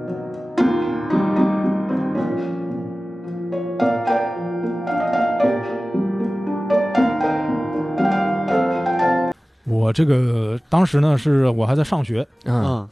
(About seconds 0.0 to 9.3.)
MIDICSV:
0, 0, Header, 1, 2, 480
1, 0, Start_track
1, 0, Tempo, 522648
1, 550, Time_signature, 3, 2, 24, 8
1, 2474, Tempo, 548446
1, 4874, Tempo, 512821
1, 8508, End_track
2, 0, Start_track
2, 0, Title_t, "Felt piano"
2, 0, Program_c, 0, 0
2, 0, Control_c, 0, 64, 127
2, 0, Note_on_c, 0, 47, 48
2, 0, Note_on_c, 0, 51, 62
2, 0, Note_on_c, 0, 54, 43
2, 0, Note_on_c, 0, 58, 76
2, 70, Note_off_c, 0, 54, 0
2, 70, Note_on_c, 0, 54, 50
2, 270, Note_off_c, 0, 58, 0
2, 278, Note_off_c, 0, 51, 0
2, 522, Note_off_c, 0, 47, 0
2, 529, Note_on_c, 0, 65, 115
2, 534, Note_off_c, 0, 54, 0
2, 550, Note_on_c, 0, 58, 85
2, 554, Note_on_c, 0, 39, 74
2, 563, Control_c, 0, 64, 0
2, 703, Control_c, 0, 64, 127
2, 794, Note_on_c, 0, 46, 55
2, 993, Note_off_c, 0, 58, 0
2, 1012, Note_on_c, 0, 63, 101
2, 1031, Note_off_c, 0, 65, 0
2, 1031, Note_on_c, 0, 51, 54
2, 1033, Note_on_c, 0, 55, 79
2, 1238, Note_off_c, 0, 63, 0
2, 1252, Note_off_c, 0, 55, 0
2, 1252, Note_on_c, 0, 63, 95
2, 1269, Note_on_c, 0, 55, 78
2, 1491, Note_off_c, 0, 55, 0
2, 1505, Note_on_c, 0, 55, 57
2, 1720, Note_off_c, 0, 46, 0
2, 1733, Note_on_c, 0, 60, 82
2, 1736, Note_off_c, 0, 51, 0
2, 1750, Note_on_c, 0, 51, 69
2, 1754, Note_off_c, 0, 63, 0
2, 1952, Note_off_c, 0, 39, 0
2, 1972, Note_off_c, 0, 51, 0
2, 1972, Note_off_c, 0, 55, 0
2, 1973, Note_on_c, 0, 61, 77
2, 1986, Note_on_c, 0, 46, 68
2, 1988, Note_off_c, 0, 60, 0
2, 1992, Note_on_c, 0, 53, 59
2, 1996, Control_c, 0, 64, 0
2, 2157, Control_c, 0, 64, 127
2, 2210, Note_off_c, 0, 53, 0
2, 2223, Note_on_c, 0, 53, 41
2, 2458, Note_off_c, 0, 46, 0
2, 2472, Note_on_c, 0, 46, 41
2, 2939, Note_off_c, 0, 53, 0
2, 2952, Note_on_c, 0, 53, 43
2, 3171, Note_off_c, 0, 61, 0
2, 3199, Note_on_c, 0, 73, 67
2, 3426, Note_off_c, 0, 46, 0
2, 3436, Note_off_c, 0, 53, 0
2, 3439, Note_on_c, 0, 77, 86
2, 3451, Note_on_c, 0, 46, 50
2, 3455, Note_on_c, 0, 70, 57
2, 3457, Note_off_c, 0, 73, 0
2, 3458, Note_on_c, 0, 74, 57
2, 3465, Control_c, 0, 64, 0
2, 3644, Control_c, 0, 64, 127
2, 3680, Note_on_c, 0, 79, 92
2, 3688, Note_off_c, 0, 74, 0
2, 3690, Note_off_c, 0, 70, 0
2, 3695, Note_off_c, 0, 77, 0
2, 3697, Note_on_c, 0, 58, 43
2, 3701, Note_on_c, 0, 74, 56
2, 3703, Note_on_c, 0, 70, 60
2, 3930, Note_on_c, 0, 53, 43
2, 4157, Note_off_c, 0, 58, 0
2, 4170, Note_on_c, 0, 58, 47
2, 4378, Note_off_c, 0, 74, 0
2, 4379, Note_off_c, 0, 70, 0
2, 4379, Note_on_c, 0, 77, 74
2, 4417, Note_on_c, 0, 62, 44
2, 4424, Note_off_c, 0, 79, 0
2, 4494, Note_on_c, 0, 75, 72
2, 4505, Note_off_c, 0, 77, 0
2, 4608, Note_on_c, 0, 77, 85
2, 4634, Note_off_c, 0, 58, 0
2, 4634, Note_off_c, 0, 75, 0
2, 4647, Note_on_c, 0, 58, 45
2, 4838, Note_off_c, 0, 46, 0
2, 4840, Note_on_c, 0, 74, 88
2, 4846, Note_off_c, 0, 53, 0
2, 4863, Note_off_c, 0, 77, 0
2, 4865, Note_off_c, 0, 62, 0
2, 4868, Note_off_c, 0, 58, 0
2, 4869, Note_on_c, 0, 46, 61
2, 4876, Note_on_c, 0, 67, 62
2, 4876, Note_on_c, 0, 70, 66
2, 4889, Control_c, 0, 64, 0
2, 5035, Control_c, 0, 64, 127
2, 5113, Note_on_c, 0, 58, 50
2, 5346, Note_on_c, 0, 55, 45
2, 5573, Note_off_c, 0, 58, 0
2, 5587, Note_on_c, 0, 58, 55
2, 5838, Note_on_c, 0, 62, 57
2, 6042, Note_off_c, 0, 74, 0
2, 6043, Note_off_c, 0, 67, 0
2, 6043, Note_off_c, 0, 70, 0
2, 6056, Note_on_c, 0, 74, 83
2, 6062, Note_off_c, 0, 58, 0
2, 6076, Note_on_c, 0, 58, 53
2, 6277, Note_off_c, 0, 46, 0
2, 6284, Note_off_c, 0, 55, 0
2, 6288, Note_on_c, 0, 77, 99
2, 6303, Note_off_c, 0, 62, 0
2, 6308, Note_off_c, 0, 58, 0
2, 6313, Note_off_c, 0, 74, 0
2, 6313, Note_on_c, 0, 39, 65
2, 6320, Note_on_c, 0, 70, 76
2, 6330, Control_c, 0, 64, 0
2, 6516, Control_c, 0, 64, 127
2, 6530, Note_on_c, 0, 79, 90
2, 6545, Note_off_c, 0, 70, 0
2, 6546, Note_off_c, 0, 77, 0
2, 6557, Note_on_c, 0, 51, 54
2, 6559, Note_on_c, 0, 70, 69
2, 6559, Note_on_c, 0, 75, 65
2, 6787, Note_on_c, 0, 46, 51
2, 6983, Note_off_c, 0, 79, 0
2, 7020, Note_off_c, 0, 51, 0
2, 7034, Note_on_c, 0, 51, 58
2, 7232, Note_off_c, 0, 70, 0
2, 7232, Note_off_c, 0, 75, 0
2, 7253, Note_on_c, 0, 77, 85
2, 7263, Note_on_c, 0, 55, 54
2, 7317, Note_off_c, 0, 77, 0
2, 7319, Note_on_c, 0, 79, 72
2, 7382, Note_on_c, 0, 77, 96
2, 7385, Note_off_c, 0, 79, 0
2, 7491, Note_off_c, 0, 51, 0
2, 7506, Note_on_c, 0, 51, 45
2, 7699, Note_off_c, 0, 39, 0
2, 7709, Note_off_c, 0, 46, 0
2, 7709, Note_off_c, 0, 77, 0
2, 7723, Note_off_c, 0, 55, 0
2, 7723, Note_on_c, 0, 77, 93
2, 7733, Note_off_c, 0, 51, 0
2, 7733, Note_on_c, 0, 41, 61
2, 7746, Note_on_c, 0, 72, 61
2, 7748, Note_on_c, 0, 69, 71
2, 7751, Control_c, 0, 64, 0
2, 7910, Control_c, 0, 64, 127
2, 7974, Note_on_c, 0, 53, 49
2, 8078, Note_on_c, 0, 79, 77
2, 8102, Note_off_c, 0, 77, 0
2, 8201, Note_on_c, 0, 81, 88
2, 8211, Note_off_c, 0, 72, 0
2, 8216, Note_off_c, 0, 79, 0
2, 8225, Note_on_c, 0, 72, 67
2, 8227, Note_on_c, 0, 77, 66
2, 8228, Note_on_c, 0, 48, 40
2, 8440, Note_off_c, 0, 69, 0
2, 8466, Note_off_c, 0, 53, 0
2, 8508, Note_off_c, 0, 41, 0
2, 8508, Note_off_c, 0, 48, 0
2, 8508, Note_off_c, 0, 72, 0
2, 8508, Note_off_c, 0, 77, 0
2, 8508, Note_off_c, 0, 81, 0
2, 8508, End_track
0, 0, End_of_file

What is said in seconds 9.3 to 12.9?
我这个当时呢，是我还在上学，嗯。嗯。